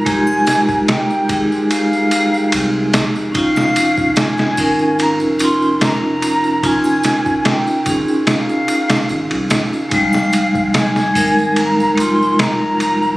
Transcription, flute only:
\new Staff \with { instrumentName = "Flute" } { \time 4/4 \key f \minor \tempo 4 = 73 aes''4 g''8 r8 f''4. r8 | f''4 aes''4 bes''8 c'''8 bes''4 | aes''4 g''8 r8 f''4. r8 | f''4 aes''4 bes''8 c'''8 bes''4 | }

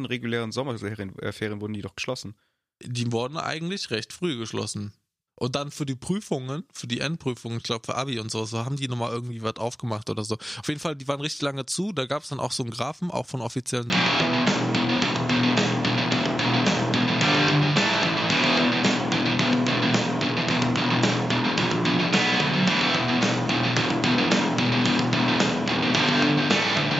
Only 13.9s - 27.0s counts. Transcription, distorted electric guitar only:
\new Staff \with { instrumentName = "Distorted electric guitar" } { \clef bass \time 4/4 \key e \minor \tempo 4 = 110 <e, b, e>8 <e, b,>16 <e, b,>16 <e, b,>8 <e, b,>16 <e, b,>16 <e, b,>8 <e, b,>16 <e, b,>16 <e, b,>8 <e, b,>16 <e, b,>16 | <e, b,>8 <e, b,>16 <e, b,>16 <e, b,>8 <e, b,>16 <e, b,>16 <g, d g>8 <g, d>16 <g, d>16 <a, e a>8 <a, e>16 <a, e>16 | <e, b, e>8 <e, b,>16 <e, b,>16 <e, b,>8 <e, b,>16 <e, b,>16 <e, b,>8 <e, b,>16 <e, b,>16 <e, b,>8 <e, b,>16 <e, b,>16 | <e, b,>8 <e, b,>16 <e, b,>16 <e, b,>8 <e, b,>16 <e, b,>16 <e, b,>8 <e, b,>16 <e, b,>16 <b, fis b>8 <b, fis>16 <b, fis>16 |
<e, b, e>8 <e, b,>16 <e, b,>16 <e, b,>8 <e, b,>16 <e, b,>16 <e, b,>8 <e, b,>16 <e, b,>16 <e, b,>8 <e, b,>16 <e, b,>16 | <e, b,>8 <e, b,>16 <e, b,>16 <e, b,>8 <e, b,>16 <e, b,>16 <g, d g>8 <g, d>16 <g, d>16 <a, e a>8 <a, e>16 <a, e>16 | }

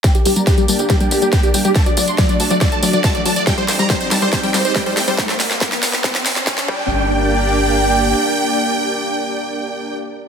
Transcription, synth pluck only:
\new Staff \with { instrumentName = "Synth pluck" } { \clef bass \time 4/4 \key g \minor \tempo 4 = 140 g16 r16 g16 g16 r16 g16 g16 r16 g16 g16 r16 g16 g16 r16 g16 g16 | r16 fis16 fis16 r16 fis16 fis16 r16 fis16 fis16 r16 fis16 fis16 r16 fis16 fis16 r16 | g16 g16 r16 g16 g16 r16 g16 g16 r16 g16 g16 r16 g16 g16 r16 g16 | r2. r8 g8~ |
g8 r2. r8 | r1 | }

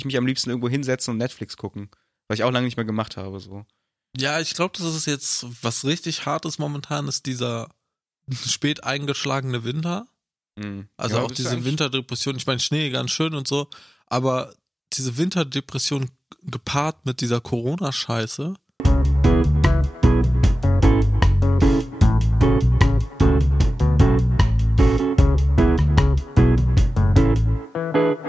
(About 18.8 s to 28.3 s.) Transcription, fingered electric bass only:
\new Staff \with { instrumentName = "Fingered electric bass" } { \clef bass \time 4/4 \key fis \minor \tempo 4 = 76 cis,8. d,16 cis,16 r16 b,,8 r16 fis,,16 gis,,8 fis,,8 r8 | a,,8. b,,16 a,,16 r16 cis,8 r16 d,16 b,,8 a,,8. r16 | cis,8. d,16 cis,16 r16 b,,8 r16 fis,,16 a,,8 r4 | }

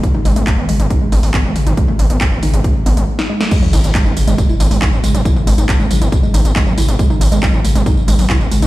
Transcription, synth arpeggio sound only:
\new Staff \with { instrumentName = "Synth arpeggio sound" } { \clef bass \time 4/4 \key gis \phrygian \tempo 4 = 138 r16 dis'16 gis16 a16 r16 b16 gis16 r16 dis'16 gis16 a16 r16 b16 gis16 r16 dis'16 | gis16 a16 r16 b16 gis16 r16 dis'16 gis16 a16 r16 b16 gis16 r16 dis'16 gis16 a16 | gis16 fis16 e'16 r16 gis16 dis'16 r16 gis16 fis16 e'16 r16 gis16 dis'16 r16 gis16 fis16 | e'16 r16 gis16 dis'16 r16 gis16 fis16 e'16 r16 gis16 dis'16 r16 gis16 fis16 e'16 r16 |
gis16 dis'16 r16 gis16 fis16 e'16 r16 gis16 dis'16 r16 gis16 fis16 e'16 r16 gis16 dis'16 | }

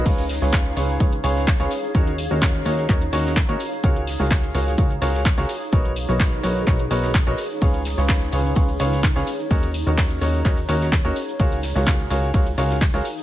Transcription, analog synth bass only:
\new Staff \with { instrumentName = "Analog synth bass" } { \clef bass \time 4/4 \key des \mixolydian \tempo 4 = 127 des,8. des,8. des,8 des,8 des,8. des,16 r8 | ees,8. ees,8. ees,8 ees,8 ees,8. ees,16 r8 | des,8. des,8. des,8 des,8 des,8. des,16 r8 | ces,8. ces,8. ces,8 ces,8 ces,8. ces,16 r8 |
des,8. des,8. des,8 des,8 des,8. des,16 r8 | ees,8. ees,8. ees,8 ees,8 ees,8. ees,16 r8 | des,8. des,8. des,8 des,8 des,8. des,16 r8 | }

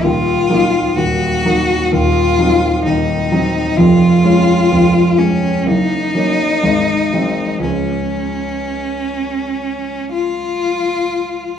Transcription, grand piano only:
\new Staff \with { instrumentName = "Grand piano" } { \clef bass \time 4/4 \key des \major \tempo 4 = 63 <ees,, ees,>8 <ges bes ees'>8 <ees,, ees,>8 <ges bes ees'>8 <ees,, ees,>8 <ges c' ees'>8 <ees,, ees,>8 <ges c' ees'>8 | <f,, f,>8 <aes des'>8 <f,, f,>8 <aes des'>8 <ges,, ges,>8 <ges bes des'>8 <aes,, aes,>8 <ges aes c'>8 | <des, f aes des'>1 | }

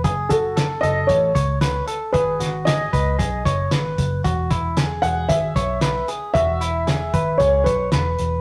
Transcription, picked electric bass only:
\new Staff \with { instrumentName = "Picked electric bass" } { \clef bass \time 4/4 \key e \major \tempo 4 = 114 fis,,4. fis,,8 a,,8 cis,4 r8 | gis,,8 gis,,4 cis,8 b,,8 fis,,8 gis,,8 fis,,8 | e,,4. e,,8 gis,,8 b,,4 r8 | e,,4. gis,,8 cis,8 b,,8 e,,8 e,,8 | }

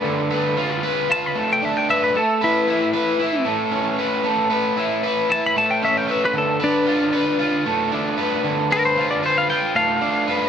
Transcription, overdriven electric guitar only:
\new Staff \with { instrumentName = "Overdriven electric guitar" } { \time 4/4 \key d \major \tempo 4 = 114 <d a d' f' b'>8 b'8 f'8 b'8 f'8 a8 d'8 b'8 | a8 b'8 e'8 b'8 e'8 a8 cis'8 b'8 | a8 b'8 e'8 b'8 e'8 a8 cis'8 b'8 | d8 b'8 f'8 b'8 f'8 a8 d'8 b'8 |
d8 b'8 f'8 b'8 f'8 a8 d'8 b'8 | }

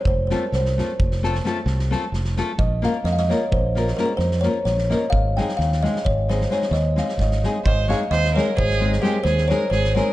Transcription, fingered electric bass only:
\new Staff \with { instrumentName = "Fingered electric bass" } { \clef bass \time 11/8 \key aes \major \tempo 4 = 130 f,,4 c,4 f,,4. c,4 f,,4 | bes,,4 f,4 bes,,4. f,4 bes,,4 | aes,,4 ees,4 aes,,4. ees,4 aes,,4 | aes,,4 ees,4 aes,,4. ees,4 aes,,4 | }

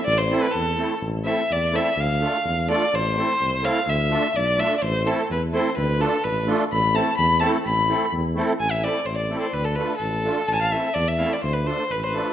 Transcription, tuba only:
\new Staff \with { instrumentName = "Tuba" } { \clef bass \time 2/4 \key a \minor \tempo 4 = 127 a,,4 e,4 | a,,4 e,4 | d,4 e,4 | a,,4 c,4 |
d,4 b,,4 | a,,4 e,4 | d,4 a,,4 | a,,4 e,4 |
a,,4 e,4 | a,,4 a,,4 | d,4 a,,4 | a,,4 e,4 |
d,4 a,,4 | }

